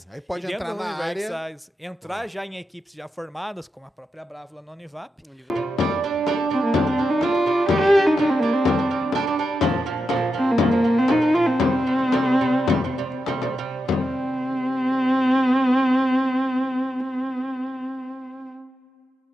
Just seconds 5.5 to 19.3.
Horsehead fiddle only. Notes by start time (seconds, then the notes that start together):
6.53 C4
6.64 A#3
6.75 C4
7.10 D#4
7.23 F4
7.69 G4
8.06 D#4
8.19 D#4
8.30 C4
8.39 A#3
8.53 C4
10.38 C4
10.51 A#3
10.98 C4
11.11 D#4
11.34 F4
11.46 C4
13.89 C4